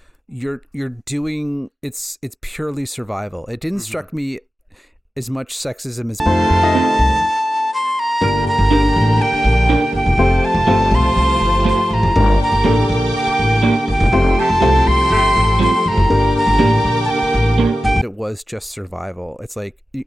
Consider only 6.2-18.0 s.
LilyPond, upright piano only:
\new Staff \with { instrumentName = "Upright piano" } { \time 4/4 \key g \minor \tempo 4 = 122 <a ees' f' c''>8 r16 <a ees' f' ees''>4 r2 r16 | <d' g' bes'>8. r16 <d' g' bes'>4~ <d' g' bes'>16 r4. r16 | <a c' f' g' c''>8. r16 <a c' f' g' a'>4~ <a c' f' g' a'>16 r4. r16 | <d' g' bes'>8. r16 <d' g' a'>4~ <d' g' a'>16 r4. r16 |
<a c' f' g' c''>8. r16 <a c' f' g' c''>4~ <a c' f' g' c''>16 r4. r16 | <d' g' bes'>8. r16 <d' g' bes'>4~ <d' g' bes'>16 r4. r16 | }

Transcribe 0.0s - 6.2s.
you're you're doing it's it's purely survival. It didn't struck me as much sexism as